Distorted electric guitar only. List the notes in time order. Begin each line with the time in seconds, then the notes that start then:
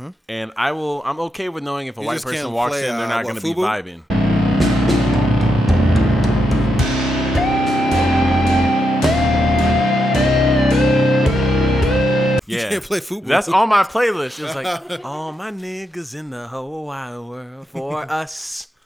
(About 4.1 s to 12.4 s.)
Already playing: C2 G2 C3
6.79 C2 G2 C3
9.57 C2 G2 C3
10.14 C2 G2 C3
11.25 C2 G2 C3